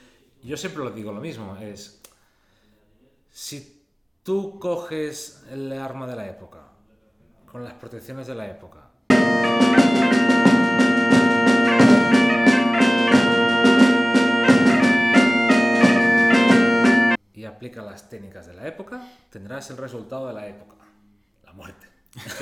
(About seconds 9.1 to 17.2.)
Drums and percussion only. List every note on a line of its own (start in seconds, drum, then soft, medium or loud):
9.43 snare soft
9.60 snare medium
9.78 concert bass drum medium
9.78 snare loud
9.94 snare medium
10.12 snare medium
10.29 snare medium
10.45 concert bass drum medium
10.45 snare medium
10.62 snare soft
10.79 snare medium
10.96 snare soft
11.12 concert bass drum medium
11.12 snare loud
11.29 snare soft
11.46 snare medium
11.64 snare soft
11.80 concert bass drum medium
11.80 snare loud
12.13 snare medium
12.47 snare loud
12.80 snare medium
12.97 snare soft
13.14 concert bass drum medium
13.14 snare loud
13.31 snare soft
13.48 snare soft
13.64 snare medium
13.81 snare loud
14.14 snare medium
14.48 concert bass drum medium
14.48 snare loud
14.65 snare medium
14.82 snare medium
15.16 snare loud
15.50 snare medium
15.83 concert bass drum medium
15.83 snare loud
16.00 snare soft
16.16 snare soft
16.33 snare medium
16.50 concert bass drum medium
16.50 snare medium
16.84 snare medium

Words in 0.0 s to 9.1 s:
Yo siempre lo digo lo mismo, es si tú coges el arma de la época, con las protecciones de la época,